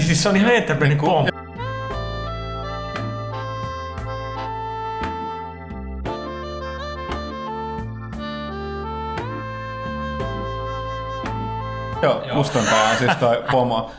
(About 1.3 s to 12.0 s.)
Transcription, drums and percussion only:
1.56 cajon slap
1.91 cajon bass
2.25 cajon slap
2.60 cajon slap
2.96 cajon slap
3.29 cajon slap
3.63 cajon bass
3.98 cajon bass
4.33 cajon slap
4.68 cajon slap
4.70 cajon slap
5.03 cajon slap
5.37 cajon slap
5.72 cajon slap
6.06 cajon bass
6.41 cajon slap
6.75 cajon slap
7.12 cajon slap
7.44 cajon slap
7.78 cajon bass
8.13 cajon bass
8.47 cajon slap
8.82 cajon slap
9.18 cajon slap
9.50 cajon slap
9.86 cajon slap
10.20 cajon bass
10.55 cajon slap
10.89 cajon slap
11.26 cajon slap
11.58 cajon slap
11.93 cajon bass

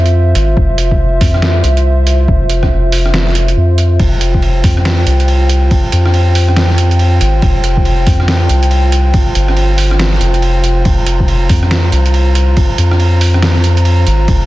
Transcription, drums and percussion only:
0.06 closed hi-hat
0.35 closed hi-hat
0.57 kick
0.78 closed hi-hat
0.91 kick
1.21 kick, open hi-hat
1.34 cross-stick
1.42 snare
1.64 closed hi-hat
1.77 closed hi-hat
2.07 closed hi-hat
2.28 kick
2.50 closed hi-hat
2.63 kick, cross-stick
2.92 open hi-hat
3.06 cross-stick
3.14 snare
3.27 snare
3.35 closed hi-hat
3.48 closed hi-hat
3.78 closed hi-hat
4.00 kick, ride
4.21 closed hi-hat
4.34 kick
4.42 ride
4.64 kick, open hi-hat
4.77 cross-stick
4.85 snare, ride
5.07 closed hi-hat
5.20 closed hi-hat
5.28 ride
5.49 closed hi-hat
5.71 kick, ride
5.92 closed hi-hat
6.06 cross-stick
6.14 ride
6.35 open hi-hat
6.48 cross-stick
6.57 snare, ride
6.70 snare
6.78 closed hi-hat
6.91 closed hi-hat
6.99 ride
7.21 closed hi-hat
7.42 kick, ride
7.64 closed hi-hat
7.77 kick
7.85 ride
8.07 kick, open hi-hat
8.20 cross-stick
8.28 snare, ride
8.49 closed hi-hat
8.63 closed hi-hat
8.71 ride
8.92 closed hi-hat
9.14 kick, ride
9.35 closed hi-hat
9.48 cross-stick
9.57 ride
9.78 open hi-hat
9.91 cross-stick
9.99 snare, ride
10.13 snare
10.21 closed hi-hat
10.34 closed hi-hat
10.42 ride
10.64 closed hi-hat
10.85 kick, ride
11.07 closed hi-hat
11.20 kick
11.28 ride
11.49 kick, open hi-hat
11.63 cross-stick
11.71 snare, ride
11.92 closed hi-hat
12.06 closed hi-hat
12.14 ride
12.35 closed hi-hat
12.57 kick, ride
12.78 closed hi-hat
12.91 cross-stick
13.00 ride
13.21 open hi-hat
13.34 cross-stick
13.42 snare, ride
13.56 snare
13.64 closed hi-hat
13.77 closed hi-hat
13.85 ride
14.07 closed hi-hat
14.28 kick, ride

